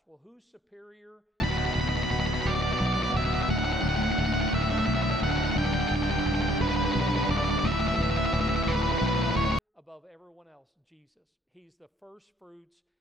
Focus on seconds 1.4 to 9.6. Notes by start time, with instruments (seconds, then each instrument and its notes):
1.41 fingered electric bass D1, distorted electric guitar B2 F#3, lead electric guitar B5
1.49 distorted electric guitar B2 F#3, lead electric guitar B5
1.57 distorted electric guitar B2 F#3, lead electric guitar B5
1.64 distorted electric guitar B2 F#3, lead electric guitar B5
1.71 distorted electric guitar B2 F#3, lead electric guitar B5
1.75 fingered electric bass D1
1.80 distorted electric guitar B2 F#3, lead electric guitar B5
1.87 distorted electric guitar B2 F#3, lead electric guitar B5
1.95 distorted electric guitar B2 F#3, lead electric guitar B5
2.03 distorted electric guitar B2 F#3, lead electric guitar B5
2.10 fingered electric bass D1, distorted electric guitar B2 F#3, lead electric guitar B5
2.18 distorted electric guitar B2 F#3, lead electric guitar B5
2.26 distorted electric guitar B2 F#3, lead electric guitar B5
2.33 distorted electric guitar B2 F#3, lead electric guitar B5
2.41 distorted electric guitar B2 F#3, lead electric guitar B5
2.45 fingered electric bass D1, distorted electric guitar F#3, lead electric guitar D5
2.50 distorted electric guitar B2
2.55 distorted electric guitar B2 F#3, lead electric guitar D5
2.62 distorted electric guitar B2 F#3, lead electric guitar D5
2.72 distorted electric guitar B2 F#3, lead electric guitar D5
2.79 fingered electric bass B1, distorted electric guitar B2 F#3, lead electric guitar D5
2.87 distorted electric guitar B2 F#3, lead electric guitar D5
2.94 distorted electric guitar B2 F#3, lead electric guitar D5
3.02 distorted electric guitar B2 F#3, lead electric guitar D5
3.10 fingered electric bass D1, distorted electric guitar B2 F#3
3.17 distorted electric guitar B2 F#3, lead electric guitar E5
3.25 distorted electric guitar B2 F#3, lead electric guitar E5
3.34 distorted electric guitar B2 F#3, lead electric guitar E5
3.41 distorted electric guitar B2 F#3, lead electric guitar E5
3.48 fingered electric bass D1, distorted electric guitar D2 A2, lead electric guitar F#5
3.56 distorted electric guitar D2 A2, lead electric guitar F#5
3.64 distorted electric guitar D2 A2, lead electric guitar F#5
3.72 distorted electric guitar D2 A2, lead electric guitar F#5
3.80 fingered electric bass D1, distorted electric guitar D2 A2, lead electric guitar F#5
3.87 distorted electric guitar D2 A2, lead electric guitar F#5
3.96 distorted electric guitar D2 A2, lead electric guitar F#5
4.02 distorted electric guitar D2 A2, lead electric guitar F#5
4.10 distorted electric guitar D2 A2, lead electric guitar F#5
4.18 fingered electric bass D1, distorted electric guitar D2 A2, lead electric guitar F#5
4.26 distorted electric guitar D2 A2, lead electric guitar F#5
4.33 distorted electric guitar D2 A2, lead electric guitar F#5
4.41 distorted electric guitar D2 A2, lead electric guitar F#5
4.48 distorted electric guitar D2 A2, lead electric guitar F#5
4.53 fingered electric bass D1, lead electric guitar E5
4.57 distorted electric guitar D2 A2
4.62 distorted electric guitar D2 A2, lead electric guitar E5
4.70 distorted electric guitar D2 A2, lead electric guitar E5
4.79 distorted electric guitar D2 A2, lead electric guitar E5
4.86 fingered electric bass B1, distorted electric guitar D2 A2, lead electric guitar E5
4.95 distorted electric guitar D2 A2, lead electric guitar E5
5.02 distorted electric guitar D2 A2, lead electric guitar E5
5.10 distorted electric guitar D2 A2, lead electric guitar E5
5.17 distorted electric guitar D2 A2
5.22 fingered electric bass D1, lead electric guitar F#5
5.26 distorted electric guitar D2 A2
5.31 distorted electric guitar D2 A2, lead electric guitar F#5
5.37 lead electric guitar F#5
5.41 distorted electric guitar D2 A2, lead electric guitar F#5
5.49 distorted electric guitar D2 A2, lead electric guitar F#5
5.55 fingered electric bass D1, distorted electric guitar G2 D3, lead electric guitar G5
5.62 distorted electric guitar G2 D3, lead electric guitar G5
5.71 distorted electric guitar G2 D3, lead electric guitar G5
5.78 distorted electric guitar G2 D3, lead electric guitar G5
5.87 distorted electric guitar G2 D3, lead electric guitar G5
5.91 fingered electric bass D1, distorted electric guitar G2 D3
5.96 lead electric guitar G5
6.00 distorted electric guitar G2 D3, lead electric guitar G5
6.09 distorted electric guitar G2 D3, lead electric guitar G5
6.17 distorted electric guitar G2 D3, lead electric guitar G5
6.24 fingered electric bass D1, distorted electric guitar G2 D3, lead electric guitar G5
6.32 distorted electric guitar G2 D3, lead electric guitar G5
6.39 distorted electric guitar G2 D3, lead electric guitar G5
6.48 distorted electric guitar G2 D3, lead electric guitar G5
6.55 distorted electric guitar G2 D3
6.60 fingered electric bass D1, distorted electric guitar G2 D3, lead electric guitar B4
6.69 distorted electric guitar G2 D3, lead electric guitar B4
6.76 distorted electric guitar G2 D3, lead electric guitar B4
6.85 distorted electric guitar G2 D3, lead electric guitar B4
6.92 fingered electric bass B1, distorted electric guitar G2 D3, lead electric guitar B4
7.01 distorted electric guitar G2 D3, lead electric guitar B4
7.08 distorted electric guitar G2 D3, lead electric guitar B4
7.16 distorted electric guitar G2 D3, lead electric guitar B4
7.24 distorted electric guitar G2 D3, lead electric guitar B4
7.28 fingered electric bass D1, distorted electric guitar G2, lead electric guitar D5
7.33 distorted electric guitar D3
7.38 distorted electric guitar G2 D3, lead electric guitar D5
7.44 distorted electric guitar G2 D3, lead electric guitar D5
7.51 lead electric guitar D5
7.56 distorted electric guitar G2 D3, lead electric guitar D5
7.63 fingered electric bass D1, distorted electric guitar A2 E3, lead electric guitar E5
7.72 distorted electric guitar A2 E3, lead electric guitar E5
7.78 distorted electric guitar A2 E3, lead electric guitar E5
7.87 distorted electric guitar A2 E3, lead electric guitar E5
7.94 distorted electric guitar A2 E3, lead electric guitar E5
7.98 fingered electric bass D1
8.02 distorted electric guitar A2 E3, lead electric guitar E5
8.10 distorted electric guitar A2 E3, lead electric guitar E5
8.17 distorted electric guitar A2 E3, lead electric guitar E5
8.25 distorted electric guitar A2 E3, lead electric guitar E5
8.32 fingered electric bass D1, distorted electric guitar A2 E3, lead electric guitar E5
8.40 distorted electric guitar A2 E3, lead electric guitar E5
8.48 distorted electric guitar A2 E3, lead electric guitar E5
8.56 distorted electric guitar A2 E3, lead electric guitar E5
8.62 distorted electric guitar A2 E3, lead electric guitar E5
8.66 fingered electric bass D1, lead electric guitar B4
8.71 distorted electric guitar A2 E3
8.76 distorted electric guitar A2 E3, lead electric guitar B4
8.83 distorted electric guitar A2 E3, lead electric guitar B4
8.92 distorted electric guitar A2 E3, lead electric guitar B4
8.98 fingered electric bass B1, distorted electric guitar E3, lead electric guitar B4
9.02 distorted electric guitar A2
9.07 distorted electric guitar A2 E3, lead electric guitar B4
9.15 distorted electric guitar A2 E3, lead electric guitar B4
9.23 distorted electric guitar A2 E3, lead electric guitar B4
9.31 distorted electric guitar A2 E3, lead electric guitar B4
9.36 fingered electric bass D1, distorted electric guitar E3, lead electric guitar C#5
9.40 distorted electric guitar A2
9.45 distorted electric guitar A2 E3, lead electric guitar C#5
9.52 distorted electric guitar E3, lead electric guitar C#5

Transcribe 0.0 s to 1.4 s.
Well, who's superior